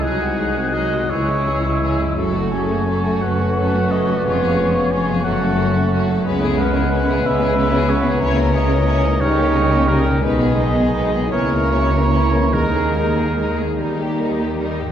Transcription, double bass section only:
\new Staff \with { instrumentName = "Double bass section" } { \clef bass \time 6/8 \key fis \dorian \tempo 4. = 58 bis,,4. cis,4. | fis,,4. fis,,4. | eis,,4. fis,,4. | \key dis \phrygian cis,4. cis,4. |
cis,4. cis,4. | b,,4. cis,4. | dis,4. dis,4. | }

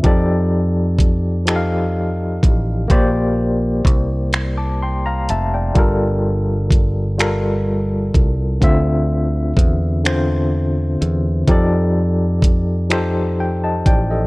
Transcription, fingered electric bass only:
\new Staff \with { instrumentName = "Fingered electric bass" } { \clef bass \time 6/8 \key f \major \tempo 4. = 42 f,2~ f,8 a,,8 | bes,,4 c,4. f,,8 | g,,2~ g,,8 c,8 | d,4 e,4. e,8 |
f,2~ f,8 a,,8 | }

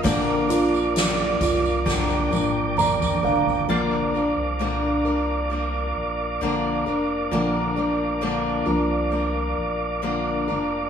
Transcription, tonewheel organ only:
\new Staff \with { instrumentName = "Tonewheel organ" } { \time 4/4 \key bes \major \tempo 4 = 66 << { <bes' d'' d'''>1 | <bes' d'' d'''>1~ | <bes' d'' d'''>1 | } \\ { f''2 g''2 | f''1~ | f''1 | } >> }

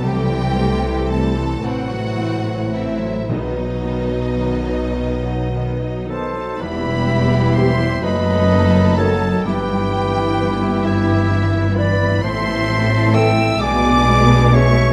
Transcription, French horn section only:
\new Staff \with { instrumentName = "French horn section" } { \time 6/8 \key e \minor \tempo 4. = 42 << { a'4. c''4. | b'2~ b'8 r8 | r4 g'16 r4 r16 a'16 r16 | r4 b'16 r4 r16 b'16 r16 |
r4 a'16 r4 r16 gis'16 r16 | } \\ { e2. | fis2~ fis8 r8 | r4 e16 r4 r16 dis16 r16 | r4 e16 r4 r16 e16 r16 |
r4 e16 r4 r16 gis16 r16 | } >> }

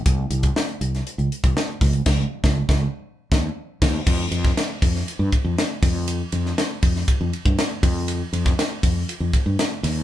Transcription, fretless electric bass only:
\new Staff \with { instrumentName = "Fretless electric bass" } { \clef bass \time 4/4 \key des \lydian \tempo 4 = 120 c,8 c,8 r8 c,8 r16 des,16 r16 c,16 r8 des,8 | des,8 r16 des,8 des,8 r8. ees,8 r8 ees,8 | f,8 f,8 r8 f,8 r16 g,16 r16 f,16 r8 f,8~ | f,8 f,8 r8 f,8 r16 f,16 r16 g,16 r8 f,8~ |
f,8 f,8 r8 f,8 r16 f,16 r16 g,16 r8 ees,8 | }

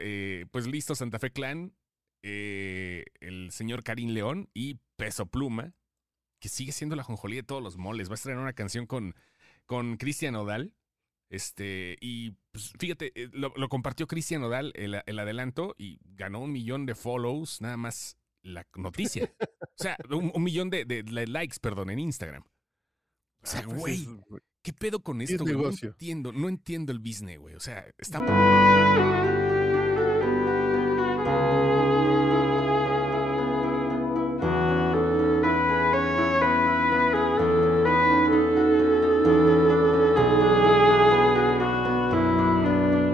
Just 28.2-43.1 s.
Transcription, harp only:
\new Staff \with { instrumentName = "Harp" } { \time 3/4 \key e \major \tempo 4 = 61 <g,, b>16 d'16 e'16 d'16 fis'16 g'16 d'16 fis'16 b16 fis'16 b16 fis'16 | cis,16 cis'16 dis'16 cis'16 e'16 gis'16 cis'16 e'16 b16 e'16 b16 e'16 | e,16 cis'16 dis'16 cis'16 e'16 gis'16 cis'16 e'16 b16 e'16 b16 e'16 | e,16 cis'16 dis'16 cis'16 dis'16 fis'16 cis'16 dis'16 e,16 cis'16 d'16 cis'16 |
b,,16 d'16 e'16 d'16 b16 fis'16 d'16 b16 fis,16 d'16 b16 d'16 | }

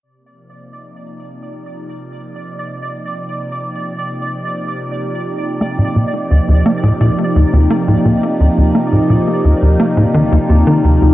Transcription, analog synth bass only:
\new Staff \with { instrumentName = "Analog synth bass" } { \clef bass \time 4/4 \key ees \major \tempo 4 = 86 r1 | r1 | bes16 a,16 bes,16 r16 ees,16 ees,16 bes16 a,16 bes,16 r16 ees,16 ees,16 bes16 a,16 bes,16 r16 | ees,16 ees,16 bes16 a,16 bes,16 r16 ees,16 ees,16 bes16 a,16 ees16 ees,16 ees,16 ees16 ees,16 ees,16 | }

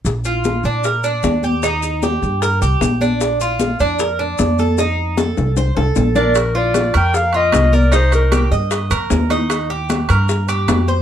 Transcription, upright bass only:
\new Staff \with { instrumentName = "Upright bass" } { \clef bass \time 4/4 \key bes \major \tempo 4 = 152 bes,,4. bes,4. ees,4~ | ees,4. g,4 c,8 bes,,4~ | bes,,4. f,4. f,4~ | f,4. c,4 c,8 bes,,4~ |
bes,,4. f,4. c,4~ | c,4. g,4 f,8 ees,4~ | ees,4. g,4. f,4 | }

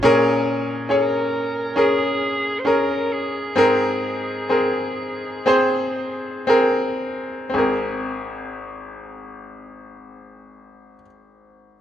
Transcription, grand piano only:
<<
  \new Staff \with { instrumentName = "Grand piano" } { \time 4/4 \key aes \major \tempo 4 = 61 <des' aes' bes'>4 <des' aes' des''>4 <des' aes' bes'>4 <des' aes' bes'>4 | <c' aes' bes'>4 <c' aes' bes'>4 <c' aes' c''>4 <c' aes' bes'>4 | <c' aes' bes'>1 | }
  \new Staff \with { instrumentName = "Grand piano" } { \clef bass \time 4/4 \key aes \major bes,4. r2 r8 | aes,4. r2 r8 | aes,,1 | }
>>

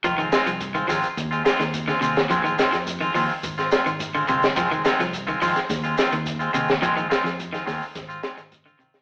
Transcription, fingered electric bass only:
\new Staff \with { instrumentName = "Fingered electric bass" } { \clef bass \time 4/4 \key f \minor \tempo 4 = 106 f,,8 r16 c,8. aes,,16 r16 ees,8 r16 ees,8. ees,8 | bes,,8 r16 f,8. ees,16 r16 aes,,8 r16 aes,,8. g,,8 | f,,8 r16 c,8. aes,,16 r16 ees,8 r16 ees,8. ees,8 | bes,,8 r16 f,8. ees,16 r16 aes,,8 r16 aes,,8. aes,,8 | }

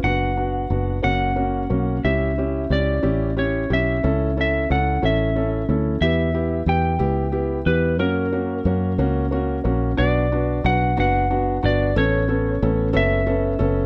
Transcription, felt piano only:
\new Staff \with { instrumentName = "Felt piano" } { \time 6/8 \key b \minor \tempo 4. = 60 <b d' fis'>8 <b d' fis'>8 <b d' fis'>8 <ais cis' fis'>8 <ais cis' fis'>8 <ais cis' fis'>8 | <cis' e' g'>8 <cis' e' g'>8 <cis' e' g'>8 <cis' e' g'>8 <cis' e' g'>8 <cis' e' g'>8 | <cis' e' a'>8 <cis' e' a'>8 <cis' e' a'>8 <cis' e' a'>8 <cis' e' a'>8 <cis' e' a'>8 | <b e' g'>8 <b e' g'>8 <b e' g'>8 <b e' g'>8 <b e' g'>8 <b e' g'>8 |
<ais cis' fis'>8 <ais cis' fis'>8 <ais cis' fis'>8 <ais cis' fis'>8 <ais cis' fis'>8 <ais cis' fis'>8 | <b d' fis'>8 <b d' fis'>8 <b d' fis'>8 <b d' fis'>8 <b d' fis'>8 <b d' fis'>8 | <b cis' a'>8 <b cis' a'>8 <b cis' a'>8 <b cis' a'>8 <b cis' a'>8 <b cis' a'>8 | }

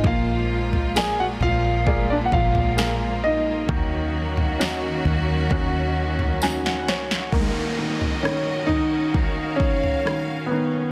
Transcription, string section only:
\new Staff \with { instrumentName = "String section" } { \time 4/4 \key ees \minor \tempo 4 = 66 << { <bes, f'>1 | <ees ges'>1 | ees''2 f''2 | } \\ { <f aes bes>1 | <ges des'>1 | <des' ges' bes'>1 | } >> }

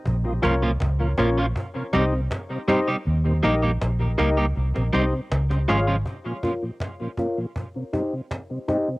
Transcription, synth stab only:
\new Staff \with { instrumentName = "Synth stab" } { \time 4/4 \key bes \dorian \tempo 4 = 80 r8 <des' f' bes' des''>16 r8. <des' f' bes' des''>16 r8. <ees' g' c'' ees''>16 r8. <ees' g' c'' ees''>16 r16 | r8 <ees' g' bes' ees''>16 r8. <ees' g' bes' ees''>16 r8. <ees' g' c'' ees''>16 r8. <f' aes' des'' f''>16 r16 | r8 <f' bes' des'' f''>16 r8. <f' bes' des'' f''>16 r8. <ees' g' c'' ees''>16 r8. <ees' g' c'' ees''>16 r16 | }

